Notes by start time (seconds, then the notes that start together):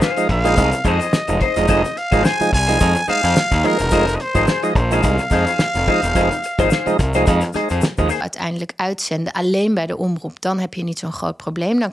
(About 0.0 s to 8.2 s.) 0.01 D#4 G#4 C5 F5, snare, shaker
0.16 F3 G#3 D#4, closed hi-hat, shaker
0.29 A#1 F5, muted clean electric guitar stroke, kick, closed hi-hat
0.45 F3 G#3 D#4 G#4 C5, closed hi-hat, shaker
0.57 C2 G#3 D#4, muted clean electric guitar stroke, kick, closed hi-hat, shaker
0.72 muted clean electric guitar stroke, snare, closed hi-hat, shaker
0.85 F2 G#3 D#4 G#4 C5 D#5, kick, closed hi-hat, shaker
1.00 D#4 G#4 C5, closed hi-hat, shaker
1.13 muted picked electric bass stroke, snare, shaker
1.27 F1 F3 G#3 D#4, muted clean electric guitar stroke, closed hi-hat, shaker
1.40 D#4 G#4 C5 D#5, kick, closed hi-hat
1.56 E1 F3 G#3 D#4, muted clean electric guitar stroke, snare, closed hi-hat, shaker
1.68 F1 F3 G#3 D#4 G#4 C5, kick, closed hi-hat, shaker
1.85 muted clean electric guitar stroke, snare, shaker
1.96 F5, muted clean electric guitar stroke, closed hi-hat
2.12 G#1 F3 G#3 D#4 G#4 C5, kick, closed hi-hat, shaker
2.23 D#4 G#4 C5 G#5, snare, shaker
2.41 F3 G#3 D#4, muted picked electric bass stroke, closed hi-hat, shaker
2.52 C2 G#5, muted clean electric guitar stroke, kick, snare, closed hi-hat
2.67 F3 G#3 D#4 G#4 C5, snare, closed hi-hat, shaker
2.80 F2 G#3 D#4, muted clean electric guitar stroke, kick, closed hi-hat, shaker
2.95 muted clean electric guitar stroke, snare, closed hi-hat, shaker
3.07 G#3 D#4 G#4 C5 F5, muted picked electric bass stroke, closed hi-hat, shaker
3.23 F2 D#4 G#4 C5, closed hi-hat, shaker
3.36 muted picked electric bass stroke, snare, shaker
3.51 D#2, muted clean electric guitar stroke, kick, closed hi-hat, shaker
3.64 F3 G#3 D#4 G#4 A#4 C5, closed hi-hat
3.79 E1, muted clean electric guitar stroke, closed hi-hat, shaker
3.91 F1 F3 G#3 D#4 G#4 C5, kick, closed hi-hat, shaker
4.08 muted clean electric guitar stroke, snare, closed hi-hat, shaker
4.15 D#5
4.20 C5, muted clean electric guitar stroke, closed hi-hat
4.35 G#1 F3 G#3 D#4 G#4 C5, kick, closed hi-hat, shaker
4.47 D#4 G#4 C5, snare, shaker
4.63 F3 G#3 D#4 D#5, closed hi-hat, shaker
4.75 A#1 C5, muted clean electric guitar stroke, kick, closed hi-hat
4.91 F3 G#3 D#4 G#4 C5 F5, closed hi-hat, shaker
5.03 C2 G#3 D#4, muted clean electric guitar stroke, kick, closed hi-hat, shaker
5.18 muted clean electric guitar stroke, snare, shaker
5.30 F2 G#3 D#4 G#4, kick, closed hi-hat, shaker
5.35 C5
5.47 D#4 G#4 C5, closed hi-hat, shaker
5.59 muted picked electric bass stroke, snare, shaker
5.74 F1, muted clean electric guitar stroke, closed hi-hat, shaker
5.87 F3 G#3 D#4 G#4 C5, kick, closed hi-hat
6.03 E1, muted clean electric guitar stroke, snare, closed hi-hat, shaker
6.15 F1 F3 G#3 D#4 G#4 C5, kick, closed hi-hat, shaker
6.31 muted clean electric guitar stroke, snare, closed hi-hat, shaker
6.43 muted clean electric guitar stroke, closed hi-hat, shaker
6.59 G#1 F3 G#3 D#4 G#4 C5, kick, closed hi-hat, shaker
6.70 D#4 G#4 C5, snare, shaker
6.86 F3 G#3 D#4, muted picked electric bass stroke, closed hi-hat, shaker
6.99 C2, muted clean electric guitar stroke, kick, snare, closed hi-hat, shaker
7.14 F3 G#3 D#4 G#4 C5, snare, closed hi-hat, shaker
7.26 F2 G#3 D#4, muted clean electric guitar stroke, kick, closed hi-hat, shaker
7.41 muted clean electric guitar stroke, snare, closed hi-hat, shaker
7.53 G#3 D#4 G#4 C5, muted picked electric bass stroke, closed hi-hat, shaker
7.69 F2 D#4 G#4 C5, closed hi-hat, shaker
7.81 muted picked electric bass stroke, snare, shaker
7.98 D#2 F3 G#3 D#4, muted clean electric guitar stroke, kick, closed hi-hat, shaker
8.09 D#4 G#4 C5, open hi-hat, shaker